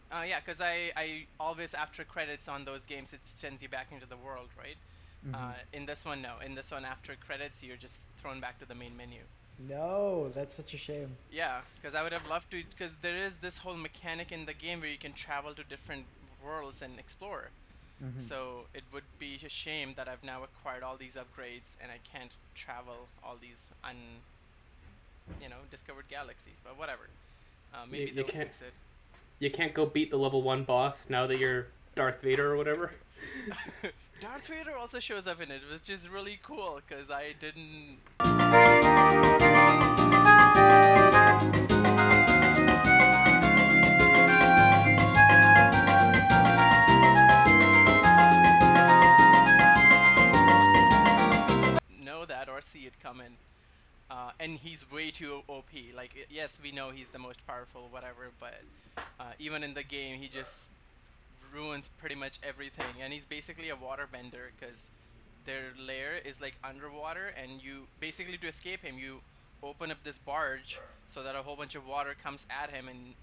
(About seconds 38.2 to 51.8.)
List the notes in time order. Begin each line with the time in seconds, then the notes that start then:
Already playing: A#4 D5 F5
38.24 A#1 F3 G#3 D4 F4, kick, closed hi-hat
38.38 A#4 D5 F5, cross-stick
38.51 F4 G#4 A#4 D5 F5, closed hi-hat
38.65 G3 D4 F4 A#4 D5 F5, kick, cross-stick, closed hi-hat
38.81 D#2 D#3 D4 D#4 G4 A#4 D5 D#5, kick, closed hi-hat
38.96 G4 D5 D#5, cross-stick
39.09 G3 D4 F4, muted cavaquinho stroke, closed hi-hat
39.23 kick, cross-stick, closed hi-hat
39.39 A#2 D#3 G3 D4 F4 G4 A#4 D5 D#5 F5, kick, closed hi-hat
39.54 G4 D5 D#5, cross-stick
39.67 D4 G4 D5 D#5, closed hi-hat
39.80 G4 D5 D#5, kick, cross-stick
39.97 A#1 D#3 G3 D4 F4 G4 D5 D#5, kick, closed hi-hat
40.11 G4 D5 D#5, cross-stick, closed hi-hat
40.25 G#4 G#5, muted cavaquinho stroke, closed hi-hat
40.38 G4 D5 D#5, kick, cross-stick
40.55 A1 G3 D4 F4 G4 D5 D#5 G5, kick, closed hi-hat
40.69 G4 D5 D#5, cross-stick
40.82 D4 G4 D5 D#5, closed hi-hat
40.95 F#3 C4 D#4 G4 D5 D#5, kick, cross-stick
41.12 G#1 G#2 D#4 G#4 C5 D#5 F#5 G#5, kick, closed hi-hat
41.26 G#4 C5 F#5, cross-stick
41.39 F#3 C4 D#4, muted cavaquinho stroke, closed hi-hat
41.53 F#3 C4 D#4, kick, cross-stick
41.69 G#2 D#3 F#3 C4 D#4 G#4 C5 F#5, kick, closed hi-hat
41.84 F#3 C4 D#4 G#4 C5 F#5, cross-stick, closed hi-hat
41.96 D#4 G#4 C5 F5 F#5, closed hi-hat
42.10 G#4 C5 F#5, kick, cross-stick
42.26 D#2 G#2 F#3 C4 D#4 G#4 C5 F#5, kick, closed hi-hat
42.42 G#4 C5 F#5, cross-stick
42.54 F#3 C4 D#4 D#5, muted cavaquinho stroke, closed hi-hat
42.67 G#4 C5 F#5, kick, cross-stick
42.84 C2 D#3 F#3 C4 D#4 F#5, kick, closed hi-hat
42.99 G#4 C5 F#5, cross-stick
43.12 D#4 G#4 C5 F#5, closed hi-hat
43.25 F3 C4 D#4 G#4 C5 F#5, kick, cross-stick, closed hi-hat
43.41 C#2 C#3 F4 C5 C#5 F5, kick, closed hi-hat
43.56 C5 C#5 F5, cross-stick
43.69 F3 C4 D#4, muted cavaquinho stroke, closed hi-hat
43.83 kick, cross-stick, closed hi-hat
43.99 G#2 C#3 F4 C5 C#5 F5, kick, closed hi-hat
44.14 F3 C4 D#4 C5 C#5 F5, cross-stick
44.27 F4 C5 C#5 F5 G5, closed hi-hat
44.40 F3 C4 D#4 C5 C#5 F5, kick, cross-stick
44.56 G#1 C#3 F4 C5 C#5 F5, kick, closed hi-hat
44.72 C5 C#5 F5, cross-stick, closed hi-hat
44.85 F3 C4 D#4 F5, muted cavaquinho stroke, closed hi-hat
44.98 C5 C#5 F5, kick, cross-stick
45.14 G#1 G#2 G#5, kick, closed hi-hat
45.29 F3 C4 D#4 C5 C#5 F5, cross-stick
45.42 F4 C5 C#5 F5, closed hi-hat
45.55 F3 A#3 C#4 C5 C#5 F5, kick, cross-stick
45.72 G1 G2 G4 A#4 C#5 F5 G5, kick, closed hi-hat
45.87 A#4 C#5 F5, cross-stick
46.00 F3 A#3 C#4, muted cavaquinho stroke, closed hi-hat
46.14 kick, cross-stick
46.29 A#1 G2 F3 A#3 C#4 G4 A#4 C#5 F5, kick, closed hi-hat
46.45 A#4 C#5 F5, cross-stick, closed hi-hat
46.57 G4 A#4 C#5 F5 A#5, closed hi-hat
46.71 A#4 C#5 F5, kick, cross-stick
46.87 C2 C3 G3 A#3 E4 A#4 C5 E5, kick, closed hi-hat
47.02 A#4 C5 E5, cross-stick
47.15 G#5, muted cavaquinho stroke, closed hi-hat
47.28 A#4 C5 E5, kick, cross-stick
47.45 G2 G3 A#3 E4 C6, kick, closed hi-hat
47.60 A#4 C5 E5, cross-stick
47.72 E4 A#4 C5 E5, closed hi-hat
47.86 C4 D#4 G#4 A#4 C5 E5, kick, cross-stick, closed hi-hat
48.02 F2 F3 D#4 G#4 C5 F5 G#5, kick, closed hi-hat
48.17 G#4 C5 F5, cross-stick
48.30 C4 D#4 G#4, muted cavaquinho stroke, closed hi-hat
48.44 kick, cross-stick, closed hi-hat
48.60 C3 F3 C4 D#4 G#4 C5 F5, kick, closed hi-hat
48.75 G#4 C5 F5, cross-stick
48.87 C4 D#4 G#4 C5 F5 A#5, closed hi-hat
49.01 G#4 C5 F5, kick, cross-stick
49.17 C2 F3 C4 D#4 G#4 C5 F5, kick, closed hi-hat
49.33 G#4 C5 F5, cross-stick, closed hi-hat
49.45 G#5, muted cavaquinho stroke, closed hi-hat
49.59 G#4 C5 F5, kick, cross-stick
49.75 C2 C3 C4 D#4 G#4 C6, kick, closed hi-hat
49.90 G#4 C5 F5, cross-stick
50.03 D#4 G#4 C5 F5, closed hi-hat
50.16 F3 A#3 C#4 G#4 C5 F5, kick, cross-stick
50.32 G2 G4 A#4 C#5 F5 A#5, kick, closed hi-hat
50.48 A#4 C#5 F5, cross-stick
50.61 muted cavaquinho stroke, closed hi-hat
50.74 F3 A#3 C#4, kick, cross-stick
50.90 C#2 G2 G4 A#4 C#5 F5, kick, closed hi-hat
51.05 A#4 C#5 F5, cross-stick, closed hi-hat
51.17 F3 A#3 C#4 G4 A#4 C#5 F5, closed hi-hat
51.30 A#4 C#5 F5, kick, cross-stick
51.47 C2 C3 G3 A#3 E4 A#4 C5 E5, kick, closed hi-hat
51.62 A#4 C5 E5, cross-stick
51.75 muted cavaquinho stroke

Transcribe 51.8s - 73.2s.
know that or see it coming. Uh, and he's way too OP. Like, yes, we know he's the most powerful, whatever, but uh, even in the game, he just ruins pretty much everything. And he's basically a waterbender because their lair is like underwater, and you basically to escape him, you open up this barge so that a whole bunch of water comes at him, and